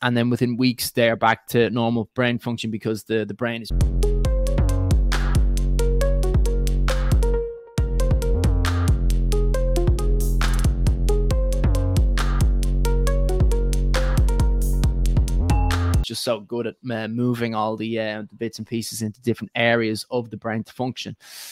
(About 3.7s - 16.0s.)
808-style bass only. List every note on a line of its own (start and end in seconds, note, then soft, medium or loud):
3.81 4.23 F1 loud
4.25 4.57 F#1 loud
4.58 4.90 F#2 loud
4.91 5.33 F#1 loud
5.35 6.30 F#1 loud
6.34 7.09 F#1 loud
7.12 7.34 F#1 loud
7.78 8.10 F1 loud
8.11 8.34 F1 loud
8.33 8.43 F2 loud
8.44 8.86 F2 loud
8.88 9.83 F1 loud
9.87 10.61 F1 loud
10.65 10.86 F1 loud
10.87 11.29 F1 loud
11.31 11.62 F#1 loud
11.64 11.95 F#2 loud
11.97 12.39 F#1 loud
12.41 13.36 F#1 loud
13.40 14.14 F#1 loud
14.18 14.39 F#1 loud
14.39 14.82 F#1 loud
14.84 15.15 F1 loud
15.17 15.40 F1 loud
15.39 15.49 F2 loud
15.50 15.92 F2 loud
15.94 16.04 F1 loud